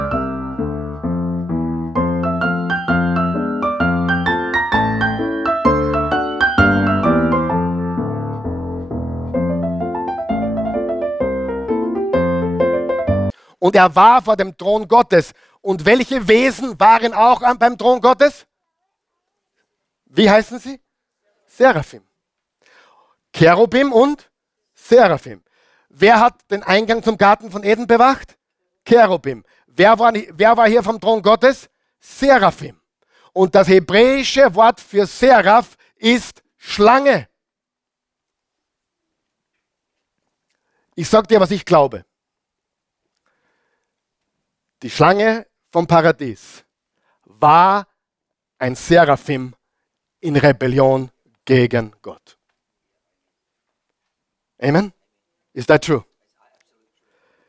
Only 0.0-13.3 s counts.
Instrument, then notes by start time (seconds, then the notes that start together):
grand piano
Already playing: D5
0.11 C2 C3 E5 E6
0.58 D2 D3
1.03 F2 F3
1.49 E2 E3
1.95 F2 F3 C5 C6
2.23 E5 E6
2.41 F3 A3 C4 F5 F6
2.70 G5 G6
2.88 F2 F3 F5 F6
3.16 E5 E6
3.34 G#3 B3 D4
3.62 D5 D6
3.80 F2 F3 F5 F6
4.09 G5 G6
4.26 A3 C4 F4 A5 A6
4.54 A#5 A#6
4.72 A1 A2 A5 A6
5.01 G5 G6
5.19 A3 C#4 E4
5.46 E5 E6
5.65 D2 D3 C5 C6
5.94 E5 E6
6.11 A3 D4 F#4 F#5 F#6
6.41 G5 G6
6.58 G1 G2 A#3 D4 G4 F5 F6
6.87 E5 E6
7.03 E2 E3 A#3 C4 G4 D5 D6
7.32 C5 C6
7.49 F2 F3 A4 A5
7.97 D1 D2
8.44 F1 F2
8.91 E1 E2
9.34 F2 F3 C5
9.49 D5
9.63 E5
9.80 A3 C4 F4 F5
9.95 A5
10.08 G5
10.18 E5
10.29 A1 A2 F5
10.42 D5
10.57 E5
10.65 F5
10.74 A3 C4 F4 D5
10.89 E5
11.01 D5
11.20 C2 C3 C5
11.48 A#4
11.68 A#3 C4 E4 A4
11.82 F4
11.95 G4
12.13 F2 F3 C5
12.42 A4
12.60 A3 C4 F4 C5
12.73 D5
12.89 C5
12.99 E5
13.07 G1 G2 D5